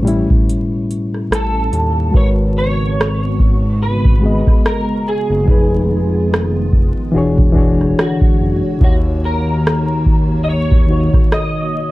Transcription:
0.00 0.26 A1 loud
0.00 0.03 A2 medium
0.00 1.48 A2 medium
0.00 0.05 G3 medium
0.00 0.07 C#4 medium
0.00 2.17 A4 medium
0.00 2.15 B4 medium
0.00 1.29 C#5 medium
0.05 1.49 G3 medium
0.05 1.50 C#4 medium
0.05 1.51 E4 medium
0.05 closed hi-hat medium
0.30 kick medium
0.49 closed hi-hat medium
0.91 closed hi-hat medium
1.14 cross-stick soft
1.31 1.70 A1 medium
1.31 cross-stick loud
1.31 closed hi-hat medium
1.35 2.16 A4 medium
1.72 2.12 D#2 medium
1.72 closed hi-hat medium
2.11 4.43 G#1 loud
2.11 5.44 C#3 medium
2.11 3.56 G#3 medium
2.11 5.44 G#3 medium
2.11 5.44 B3 medium
2.11 3.57 F#4 medium
2.11 5.44 F#4 medium
2.11 3.58 A#4 medium
2.11 kick medium
2.15 3.58 B4 medium
2.15 2.28 C#5 loud
2.15 3.59 C#5 medium
2.58 3.82 C#5 loud
3.01 cross-stick loud
3.39 kick medium
3.83 4.61 B4 medium
4.05 kick medium
4.20 5.30 G#3 medium
4.20 5.31 F#4 medium
4.20 5.32 G#4 medium
4.25 5.32 B3 medium
4.25 5.33 D#5 medium
4.47 kick medium
4.47 cross-stick soft
4.66 5.08 A#4 medium
4.66 cross-stick loud
5.08 6.70 G#4 medium
5.30 5.47 F#1 medium
5.46 6.93 F1 loud
5.46 7.12 D#3 medium
5.46 6.90 F3 medium
5.46 8.78 G#3 medium
5.46 7.12 B3 medium
5.46 6.91 D#4 medium
5.46 7.12 F4 medium
5.46 kick loud
5.50 6.92 G#4 medium
5.50 6.93 B4 medium
6.34 cross-stick loud
6.73 kick medium
7.12 7.94 E1 loud
7.12 8.79 D3 medium
7.12 7.49 E3 loud
7.12 7.50 D4 medium
7.12 11.91 F#4 medium
7.12 7.51 F#4 medium
7.12 11.91 C#5 medium
7.16 7.52 G#4 medium
7.16 7.52 C#5 loud
7.38 kick medium
7.52 8.63 E3 medium
7.52 8.64 D4 medium
7.52 8.65 F#4 medium
7.52 kick medium
7.57 8.65 G#4 medium
7.57 8.66 C#5 medium
7.81 cross-stick soft
7.99 8.78 F#4 medium
7.99 cross-stick loud
8.21 kick medium
8.40 8.63 F#1 medium
8.78 11.10 D#2 loud
8.78 10.23 D#3 medium
8.78 11.91 D#3 medium
8.78 11.91 A#3 medium
8.78 10.24 D#4 medium
8.78 10.25 F#4 medium
8.78 kick loud
8.84 8.95 F#4 medium
8.84 10.26 C#5 medium
9.25 10.43 A#4 loud
9.67 cross-stick loud
10.06 kick medium
10.44 10.49 D#5 medium
10.49 11.28 C#5 loud
10.72 kick medium
10.87 11.91 D#3 medium
10.87 11.91 D#4 medium
10.87 11.91 F#4 medium
10.92 11.91 C#5 medium
11.14 kick medium
11.14 cross-stick soft
11.32 11.91 D#5 medium
11.32 cross-stick loud

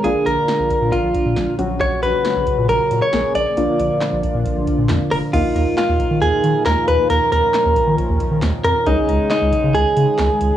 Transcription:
0.04 0.14 A#1 loud
0.04 5.30 A#2 medium
0.04 1.57 D3 medium
0.04 1.57 F3 medium
0.04 1.56 A#3 medium
0.04 1.57 D4 medium
0.04 1.56 D4 medium
0.04 1.57 F4 medium
0.04 1.56 F4 medium
0.04 0.27 G#4 loud
0.04 closed hi-hat medium
0.26 0.36 A#1 loud
0.26 0.94 A#4 loud
0.26 closed hi-hat medium
0.48 snare loud
0.48 closed hi-hat medium
0.59 0.69 A#1 medium
0.70 kick medium
0.70 closed hi-hat medium
0.82 0.91 A#2 loud
0.92 1.55 F4 medium
0.92 kick medium
0.92 closed hi-hat medium
1.04 1.13 A#1 loud
1.14 kick loud
1.14 closed hi-hat medium
1.26 1.35 A#2 loud
1.36 1.46 A#1 loud
1.36 snare loud
1.36 closed hi-hat medium
1.58 1.88 A#1 loud
1.58 3.55 C#3 medium
1.58 3.55 F#3 medium
1.58 3.10 F#3 medium
1.58 3.55 C#4 medium
1.58 3.10 C#4 medium
1.58 3.55 F#4 medium
1.58 3.10 F#4 medium
1.58 closed hi-hat medium
1.81 2.02 C#5 medium
1.81 kick loud
1.81 closed hi-hat medium
2.03 2.13 A#1 loud
2.03 2.69 B4 medium
2.03 closed hi-hat medium
2.25 snare loud
2.25 closed hi-hat medium
2.36 2.46 A#1 loud
2.47 kick loud
2.47 closed hi-hat medium
2.58 2.68 A#2 loud
2.69 2.79 A#1 loud
2.69 3.00 A#4 medium
2.69 closed hi-hat medium
2.91 3.01 A#2 loud
2.91 closed hi-hat medium
3.02 3.35 C#5 loud
3.13 3.23 A#1 loud
3.13 3.56 A#3 soft
3.13 3.57 C#4 soft
3.13 3.57 G#4 medium
3.13 snare loud
3.13 closed hi-hat medium
3.35 3.45 A#1 medium
3.35 4.86 D5 loud
3.35 closed hi-hat medium
3.57 3.67 A#1 loud
3.57 5.32 D3 medium
3.57 5.32 F3 medium
3.57 5.30 A#3 medium
3.57 5.32 D4 medium
3.57 5.30 D4 medium
3.57 5.32 F4 medium
3.57 5.30 F4 medium
3.57 closed hi-hat medium
3.79 3.89 A#1 loud
3.79 closed hi-hat medium
4.01 snare loud
4.01 clap medium
4.01 closed hi-hat medium
4.12 4.22 A#1 loud
4.23 kick loud
4.23 closed hi-hat medium
4.34 4.44 A#2 loud
4.45 kick medium
4.45 closed hi-hat medium
4.56 4.66 A#1 loud
4.67 kick loud
4.67 closed hi-hat medium
4.78 4.88 A#2 loud
4.89 4.99 F2 medium
4.89 snare loud
4.89 clap loud
4.89 closed hi-hat medium
5.11 5.21 F1 loud
5.11 5.17 A#4 medium
5.11 open hi-hat medium
5.33 5.43 D#2 loud
5.33 8.83 A#2 medium
5.33 10.56 D#3 medium
5.33 8.83 F3 medium
5.33 8.83 A#3 medium
5.33 7.08 D#4 medium
5.33 8.83 D#4 medium
5.33 5.76 F4 medium
5.33 8.83 F4 medium
5.33 kick loud
5.33 closed hi-hat medium
5.33 crash loud
5.56 5.65 D#2 loud
5.56 closed hi-hat medium
5.77 6.19 F4 medium
5.77 snare loud
5.77 clap medium
5.77 closed hi-hat medium
5.89 5.99 D#2 loud
6.00 kick loud
6.00 closed hi-hat medium
6.11 6.21 D#3 loud
6.22 6.32 D#2 loud
6.22 6.63 G#4 loud
6.22 closed hi-hat medium
6.44 6.54 D#3 loud
6.44 closed hi-hat medium
6.66 6.76 D#2 loud
6.66 6.88 A#4 loud
6.66 snare loud
6.66 clap medium
6.66 closed hi-hat medium
6.88 6.98 D#2 loud
6.88 7.10 B4 loud
6.88 closed hi-hat medium
7.10 7.20 D#2 loud
7.10 8.85 C#4 medium
7.10 7.31 A#4 loud
7.10 closed hi-hat medium
7.32 7.42 D#2 medium
7.32 7.94 A#4 loud
7.32 closed hi-hat medium
7.54 snare loud
7.54 clap medium
7.54 closed hi-hat medium
7.65 7.75 D#2 loud
7.76 kick loud
7.76 closed hi-hat medium
7.87 7.97 D#3 loud
7.98 kick medium
7.98 closed hi-hat medium
8.09 8.19 D#2 loud
8.20 kick medium
8.20 closed hi-hat medium
8.31 8.41 D#3 loud
8.42 8.52 D#2 medium
8.42 snare loud
8.42 clap loud
8.42 closed hi-hat medium
8.64 8.74 F2 medium
8.64 8.87 A#4 medium
8.64 closed hi-hat medium
8.86 8.96 C#2 loud
8.86 10.56 C#3 medium
8.86 10.56 G#3 medium
8.86 10.56 C#4 medium
8.86 9.29 D#4 medium
8.86 10.56 D#4 medium
8.86 10.56 G#4 medium
8.86 kick loud
8.86 closed hi-hat medium
9.09 9.18 C#2 loud
9.09 closed hi-hat medium
9.30 9.76 D#4 medium
9.30 snare loud
9.30 clap medium
9.30 closed hi-hat medium
9.42 9.51 C#2 loud
9.53 kick loud
9.53 closed hi-hat medium
9.64 9.74 C#3 loud
9.75 9.85 C#2 loud
9.75 10.56 G#4 loud
9.75 closed hi-hat medium
9.97 10.07 C#3 loud
9.97 closed hi-hat medium
10.19 10.29 C#2 loud
10.19 snare loud
10.19 clap loud
10.19 closed hi-hat medium
10.41 10.51 C#2 loud
10.41 closed hi-hat medium

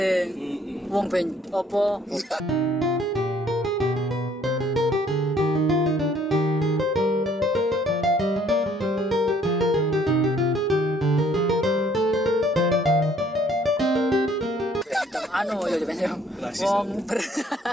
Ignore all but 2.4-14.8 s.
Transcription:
2.49 2.97 C3 medium
2.49 2.82 D#4 medium
2.82 2.99 F4 medium
3.00 3.15 G#4 medium
3.15 3.62 A#2 medium
3.15 3.47 G4 medium
3.47 3.64 A#4 medium
3.65 3.80 G#4 medium
3.80 4.27 B2 medium
3.80 3.96 G4 medium
3.96 4.10 G#4 medium
4.11 4.43 B4 medium
4.44 4.91 C3 medium
4.44 4.60 C5 medium
4.60 4.76 G#4 medium
4.76 4.92 A#4 medium
4.92 5.07 G4 medium
5.07 5.31 D3 medium
5.07 5.36 G#4 medium
5.37 6.07 D#3 medium
5.37 5.54 G4 medium
5.55 5.71 D#4 medium
5.70 5.86 F4 medium
5.86 5.99 D#4 medium
5.99 6.15 D4 medium
6.15 6.33 D#4 medium
6.31 6.78 D#3 medium
6.31 6.61 G4 medium
6.62 6.79 G#4 medium
6.80 6.95 C5 medium
6.96 7.42 G3 medium
6.96 7.26 A#4 medium
7.26 7.42 D5 medium
7.42 7.59 C5 medium
7.55 7.80 A#3 medium
7.55 7.73 A#4 medium
7.72 7.86 C5 medium
7.86 8.12 F3 medium
7.86 8.03 D5 medium
8.03 8.19 F5 medium
8.19 8.36 G3 medium
8.19 8.48 D#5 medium
8.36 8.52 G#3 medium
8.49 8.66 A#3 medium
8.49 8.80 D5 medium
8.66 8.83 G#3 medium
8.81 9.28 G3 medium
8.81 8.99 C5 medium
8.98 9.15 G#4 medium
9.11 9.30 A#4 medium
9.28 9.43 G4 medium
9.43 9.68 F3 medium
9.43 9.61 G#4 medium
9.61 9.78 A#4 medium
9.74 9.99 D#3 medium
9.74 9.92 G#4 medium
9.93 10.09 G4 medium
10.07 10.53 C3 medium
10.07 10.24 D#4 medium
10.24 10.37 G4 medium
10.38 10.55 F4 medium
10.55 10.70 G#4 medium
10.70 10.94 D#3 medium
10.70 11.16 G4 medium
11.01 11.17 D3 medium
11.18 11.33 D#3 medium
11.18 11.34 A#4 medium
11.34 11.57 F3 medium
11.34 11.50 G#4 medium
11.50 11.63 A#4 medium
11.63 11.87 G3 medium
11.63 11.94 C5 medium
11.95 12.39 A3 medium
11.95 12.10 A4 loud
12.13 12.27 C5 medium
12.26 12.41 A#4 medium
12.43 12.56 D5 medium
12.56 12.79 F3 medium
12.56 12.71 C5 medium
12.72 12.85 D5 medium
12.86 13.09 D#3 medium
12.86 13.02 F5 medium
13.02 13.18 D#5 medium
13.18 13.63 A#3 medium
13.18 13.33 D5 medium
13.35 13.49 D#5 medium
13.50 13.65 F5 medium
13.66 13.79 D5 medium
13.79 14.25 C4 medium
13.79 13.95 D#5 loud
13.95 14.11 A#4 medium
14.12 14.27 G4 medium
14.28 14.40 G#4 medium
14.41 14.81 A#3 medium
14.41 14.58 A#4 medium
14.60 14.75 G4 medium
14.75 14.81 G#4 medium

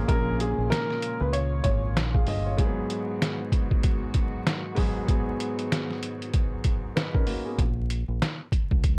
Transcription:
0.00 0.07 A#2 medium
0.00 2.55 C#3 medium
0.00 2.55 F3 medium
0.00 2.55 G#3 medium
0.00 0.08 A#3 medium
0.00 2.55 A#3 medium
0.00 0.09 C#4 medium
0.00 2.55 F4 medium
0.00 0.10 G#4 loud
0.07 0.53 A#1 loud
0.07 0.98 A#2 medium
0.07 0.98 A#3 medium
0.07 0.99 C#4 medium
0.07 0.99 G#4 medium
0.07 0.36 A#4 medium
0.07 kick loud
0.07 closed hi-hat medium
0.40 0.68 G#4 medium
0.40 closed hi-hat loud
0.58 0.70 A#1 medium
0.70 1.17 A#4 loud
0.70 snare loud
0.70 closed hi-hat loud
0.91 snare soft
1.02 closed hi-hat medium
1.21 1.60 C#2 medium
1.21 1.32 B4 medium
1.33 1.61 C#5 medium
1.33 closed hi-hat loud
1.64 1.96 G#1 medium
1.64 1.92 C#5 medium
1.64 kick medium
1.64 closed hi-hat medium
1.96 2.24 A#1 loud
1.96 snare loud
1.96 closed hi-hat medium
2.14 2.27 G#4 medium
2.14 2.26 F5 medium
2.14 kick medium
2.27 2.55 G1 loud
2.27 2.45 D#5 medium
2.27 open hi-hat medium
2.46 2.76 F4 medium
2.46 2.76 C#5 medium
2.57 3.48 G#2 medium
2.57 7.54 D#3 medium
2.57 3.48 F#3 medium
2.57 7.54 F#3 medium
2.57 7.54 G#3 medium
2.57 2.66 A#3 medium
2.57 7.54 B3 medium
2.57 7.54 F#4 medium
2.57 3.49 G#4 loud
2.57 kick loud
2.57 closed hi-hat loud
2.65 3.52 B3 medium
2.90 closed hi-hat medium
3.22 snare loud
3.22 closed hi-hat loud
3.52 kick loud
3.52 closed hi-hat medium
3.71 kick loud
3.83 kick loud
3.83 closed hi-hat loud
4.14 kick loud
4.14 closed hi-hat medium
4.47 snare loud
4.47 closed hi-hat medium
4.75 5.00 G#2 medium
4.75 5.01 F#3 medium
4.75 5.01 B3 medium
4.75 5.01 G#4 loud
4.75 kick medium
4.75 open hi-hat soft
5.07 5.97 G#2 medium
5.07 5.98 F#3 medium
5.07 5.98 B3 medium
5.07 5.99 G#4 loud
5.07 kick loud
5.07 closed hi-hat loud
5.40 closed hi-hat medium
5.59 closed hi-hat medium
5.72 snare loud
5.72 closed hi-hat loud
5.91 snare soft
6.03 closed hi-hat medium
6.22 closed hi-hat medium
6.34 kick loud
6.34 closed hi-hat loud
6.64 kick loud
6.64 closed hi-hat medium
6.96 7.14 D#4 medium
6.96 7.14 B4 medium
6.96 snare loud
6.96 closed hi-hat medium
7.15 7.27 C#4 medium
7.15 7.27 A#4 medium
7.15 kick medium
7.26 7.45 A#3 medium
7.26 7.44 F#4 medium
7.26 open hi-hat medium
7.45 7.58 B3 medium
7.45 7.58 G#4 medium
7.58 8.03 A#1 loud
7.58 kick loud
7.58 closed hi-hat medium
7.90 closed hi-hat medium
8.08 8.20 A#1 medium
8.22 snare loud
8.22 closed hi-hat loud
8.52 kick medium
8.52 closed hi-hat medium
8.71 8.98 C#2 medium
8.71 kick loud
8.84 kick loud
8.84 closed hi-hat medium

